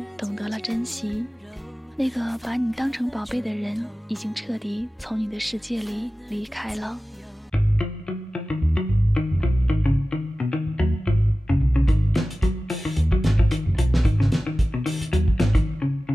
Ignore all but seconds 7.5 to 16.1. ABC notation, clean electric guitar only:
X:1
M:4/4
L:1/16
Q:"Swing 16ths" 1/4=111
K:G#dor
V:1 name="Clean electric guitar" clef=bass
z2 E,2 F,2 E, D,2 F,2 z D,2 E,2 | D, C,2 D,2 B,, D,2 F,2 E, z2 C,2 C, | D,2 E,2 F,2 E, D,2 F,2 E, D,2 E,2 | D, C,2 D,2 B,, D,2 F,2 E, D,2 C,2 C, |]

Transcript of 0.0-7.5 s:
懂得了珍惜。那个把你当成宝贝的人，已经彻底从你的世界里离开了。